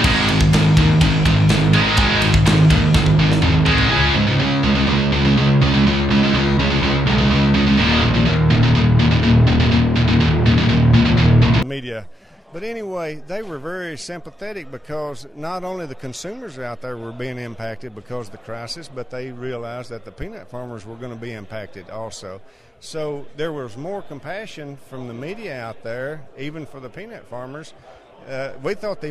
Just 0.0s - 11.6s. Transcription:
<<
  \new Staff \with { instrumentName = "Distorted electric guitar" } { \clef bass \time 4/4 \key des \mixolydian \tempo 4 = 124 <aes, ees aes>8 <aes, ees>8 <aes, ees>8 <aes, ees>8 <aes, ees>8 <aes, ees>8 <aes, ees>8 <aes, ees aes>8 | <aes, ees aes>8 <aes, ees>8 <aes, ees>8 <aes, ees>8 <aes, ees>8 <aes, ees>8 <aes, ees>8 <aes, ees aes>8 | <des aes des'>8 <des aes>16 <des aes>16 <des aes>8 <des aes>16 <des aes>16 <des aes>8 <des aes>16 <des aes>16 <des aes>8 <des aes>16 <des aes>16 | <des aes>8 <des aes>16 <des aes>16 <des aes>8 <des aes>16 <des aes>16 <des aes>8 <des aes>16 <des aes>16 <des aes>8 <des aes>16 <des aes>16 |
<ees, bes, ees>8 <ees, bes,>16 <ees, bes,>16 <ees, bes,>8 <ees, bes,>16 <ees, bes,>16 <ees, bes,>8 <ees, bes,>16 <ees, bes,>16 <ees, bes,>8 <ees, bes,>16 <ees, bes,>16 | <ees, bes,>8 <ees, bes,>16 <ees, bes,>16 <ees, bes,>8 <ees, bes,>16 <ees, bes,>16 <ees, bes,>8 <ees, bes,>16 <ees, bes,>16 <ees, bes,>8 <ees, bes,>16 <ees, bes,>16 | }
  \new Staff \with { instrumentName = "Picked electric bass" } { \clef bass \time 4/4 \key des \mixolydian aes,,4 aes,,8 ees,8 aes,,8 aes,,8 aes,,4 | aes,,4 aes,,8 ees,8 aes,,8 aes,,8 aes,,4 | des,8 aes,8 des8 des,8 des,8 des,8 des,8 des,8 | des,8 des,8 des,8 des,8 des,8 ces,8 des,8 des,8 |
ees,,8 bes,,8 ees,8 ees,,8 ees,,8 ees,,8 ees,,8 ees,,8 | ees,,8 ees,,8 ees,,8 ees,,8 ees,,8 des,8 ees,,8 c,8 | }
  \new DrumStaff \with { instrumentName = "Drums" } \drummode { \time 4/4 <cymc bd>8 cymr16 bd16 <cymr sn>8 <bd cymr>8 <bd cymr>8 <bd cymr>8 <cymr sn>8 cymr8 | <bd cymr>8 cymr16 bd16 <cymr sn>8 <bd cymr>8 <bd sn>16 bd8 sn16 toml8 tomfh16 tomfh16 | r4 r4 r4 r4 | r4 r4 r4 r4 |
r4 r4 r4 r4 | r4 r4 r4 r4 | }
>>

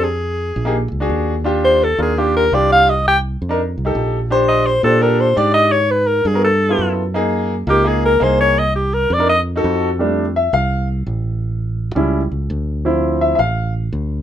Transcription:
<<
  \new Staff \with { instrumentName = "Alto saxophone" } { \time 4/4 \key bes \major \tempo 4 = 168 aes'2 r2 | r8 c''8 a'8 aes'8 g'8 bes'8 d''8 f''8 | ees''8 g''8 r2. | r8 ees''8 c''8 a'8 bes'8 c''8 d''8 ees''8 |
des''8 ces''8 bes'8 aes'8 a'4. r8 | r4. g'8 aes'8 bes'8 c''8 des''8 | ees''8 g'8 bes'8 d''8 ees''8 r4. | \key f \major r1 |
r1 | r1 | }
  \new Staff \with { instrumentName = "Grand piano" } { \time 4/4 \key bes \major << { r4. r16 <bes ees' g' aes'>16 r8. <d' fis' aes'>8. r8 | <d' f' g'>4 r8 <d' f' bes'>16 r16 <d' f' g'>8. r16 <d' f' g'>4 | r4. r16 <d' ees' bes'>16 r8. <ees' g' a'>8. r8 | <d' g' c''>4 r8 <d' g' c''>16 r16 <d' g' a'>8. r16 <d' g' d''>4 |
r4. r16 <ces' ges' bes'>16 r8. <b e' f' a'>8. r8 | <bes ees' aes'>4 r8 <bes ees' bes'>16 r16 <bes ees' aes'>8. r16 <bes ees' aes'>4 | r4. r16 <d' ees' bes'>16 r8. <ees' ges' a'>8. r8 | \key f \major r4 e''8 f''4 r4. |
r1 | r4 e''8 <e'' f''>4 r4. | } \\ { r1 | r1 | r1 | r1 |
r1 | r1 | r1 | <g a d'>8 r2. r8 |
r4. <g cis' e'>8 r2 | <f c' e'>4. r2 r8 | } >> }
  \new Staff \with { instrumentName = "Fingered electric bass" } { \clef bass \time 4/4 \key bes \major f,4. bes,,4 cis,8 ees,4~ | ees,4. ees,4. c,4~ | c,4. f,4 c,8 bes,,4~ | bes,,4. bes,4. aes,4~ |
aes,4. g,4. ges,4~ | ges,4. des,4. c,4~ | c,4. f,4. f,4~ | \key f \major f,4. c,4. a,,4~ |
a,,4. cis,4 cis,8 d,4~ | d,4. a,,4. d,4 | }
>>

